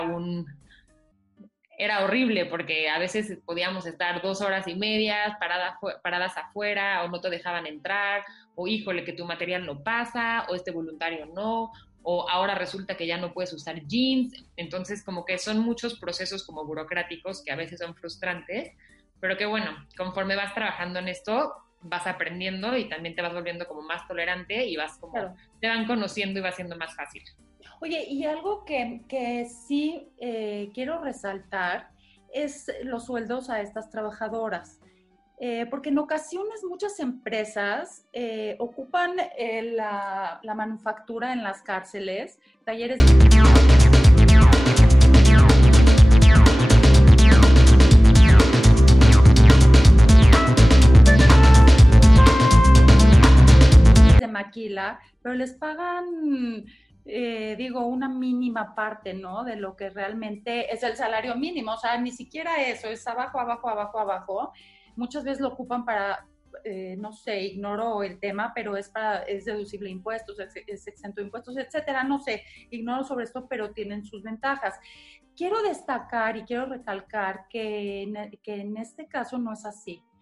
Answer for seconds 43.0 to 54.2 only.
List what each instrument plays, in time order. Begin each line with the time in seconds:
Already playing: detuned saw bass C2, ambient pad A3 E4 G4 C5
43.07 acid bass A2, closed hi-hat, shaker
43.20 acid bass A2, kick, shaker
43.31 acid bass A3, closed hi-hat, shaker
43.45 acid bass G2, snare, shaker
43.56 acid bass A1, snare, closed hi-hat, shaker
43.69 acid bass B2, snare, shaker
43.80 acid bass A2, closed hi-hat, shaker
43.93 snare, shaker
44.04 detuned saw bass A1, acid bass A2, kick, closed hi-hat, shaker
44.17 acid bass A2, shaker
44.28 acid bass A3, kick, closed hi-hat, shaker
44.41 acid bass G2, kick, shaker
44.52 acid bass A1, snare, closed hi-hat, shaker
44.66 acid bass B2, snare, shaker
44.77 detuned saw bass A1, acid bass A2, closed hi-hat, shaker
44.90 detuned saw bass C2, shaker
45.01 acid bass A2, closed hi-hat, shaker
45.14 acid bass A2, snare, shaker
45.25 acid bass A3, closed hi-hat, shaker
45.38 acid bass G2, kick, shaker
45.49 acid bass A1, snare, closed hi-hat, shaker
45.63 acid bass B2, shaker
45.73 acid bass A2, snare, closed hi-hat, shaker
45.87 snare, shaker
45.98 detuned saw bass A1, acid bass A2, kick, closed hi-hat, shaker
46.11 acid bass A2, shaker
46.22 acid bass A3, kick, closed hi-hat, shaker
46.35 acid bass G2, kick, shaker
46.46 acid bass A1, snare, closed hi-hat, shaker
46.59 acid bass B2, shaker
46.70 detuned saw bass A1, acid bass A2, snare, closed hi-hat, shaker
46.83 detuned saw bass C2, snare, shaker
46.94 acid bass A2, closed hi-hat, shaker
47.08 acid bass A2, kick, shaker
47.18 acid bass A3, closed hi-hat, shaker
47.32 acid bass G2, snare, shaker
47.43 acid bass A1, snare, closed hi-hat, shaker
47.56 acid bass B2, snare, shaker
47.67 acid bass A2, closed hi-hat, shaker
47.80 snare, shaker
47.91 detuned saw bass A1, acid bass A2, kick, closed hi-hat, shaker
48.05 acid bass A2, shaker
48.15 acid bass A3, kick, closed hi-hat, shaker
48.29 acid bass G2, kick, shaker
48.40 acid bass A1, snare, closed hi-hat, shaker
48.53 acid bass B2, snare, shaker
48.64 detuned saw bass A1, acid bass A2, closed hi-hat, shaker
48.77 detuned saw bass C2, shaker
48.88 acid bass A2, closed hi-hat, shaker
49.01 acid bass A2, snare, shaker
49.12 acid bass G2, closed hi-hat, shaker
49.25 acid bass A2, kick, shaker
49.36 acid bass A2, closed hi-hat, shaker
49.50 acid bass G2, snare, shaker
49.61 acid bass A2, closed hi-hat, shaker
49.74 snare, shaker
49.85 detuned saw bass A1, acid bass A2, ambient pad C5, kick, closed hi-hat, shaker
49.98 acid bass A2, shaker
50.09 acid bass A3, kick, closed hi-hat, shaker
50.22 acid bass G2, kick, shaker
50.33 acid bass A1, flute E5, snare, clap, closed hi-hat, shaker
50.47 acid bass B2, shaker
50.57 detuned saw bass A1, acid bass A2, snare, closed hi-hat, shaker
50.71 detuned saw bass C2, snare, shaker
50.82 acid bass A2, closed hi-hat, shaker
50.95 acid bass A2, kick, shaker
51.06 acid bass A3, flute D5, closed hi-hat, shaker
51.19 acid bass G2, flute D5, snare, shaker
51.30 acid bass A1, flute A4, snare, clap, closed hi-hat, shaker
51.43 acid bass B2, snare, shaker
51.54 acid bass A2, closed hi-hat, shaker
51.67 snare, shaker
51.78 detuned saw bass A1, acid bass A2, kick, closed hi-hat, shaker
51.92 acid bass A2, shaker
52.02 acid bass A3, kick, closed hi-hat, shaker
52.16 acid bass G2, flute C5, kick, shaker
52.27 acid bass A1, snare, clap, closed hi-hat, shaker
52.40 acid bass B2, snare, shaker
52.51 detuned saw bass A1, acid bass A2, closed hi-hat, shaker
52.64 detuned saw bass C2, shaker
52.75 acid bass A2, closed hi-hat, shaker
52.88 acid bass A2, snare, shaker
52.99 acid bass A3, closed hi-hat, shaker
53.13 acid bass G2, kick, shaker
53.24 acid bass A1, snare, clap, closed hi-hat, shaker
53.37 acid bass B2, shaker
53.48 acid bass A2, snare, closed hi-hat, shaker
53.61 snare, shaker
53.72 detuned saw bass A1, acid bass A2, kick, closed hi-hat, shaker
53.85 acid bass A2, shaker
53.96 acid bass A3, kick, closed hi-hat, shaker
54.09 acid bass G2, kick, shaker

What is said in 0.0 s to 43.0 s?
un era horrible porque a veces podíamos estar dos horas y media paradas, paradas afuera o no te dejaban entrar o híjole que tu material no pasa o este voluntario no o ahora resulta que ya no puedes usar jeans. Entonces como que son muchos procesos como burocráticos que a veces son frustrantes, pero que bueno, conforme vas trabajando en esto, vas aprendiendo y también te vas volviendo como más tolerante y vas como, te van conociendo y va siendo más fácil. Oye, y algo que, que sí eh, quiero resaltar es los sueldos a estas trabajadoras. Eh, porque en ocasiones muchas empresas eh, ocupan la, la, manufactura en las cárceles, talleres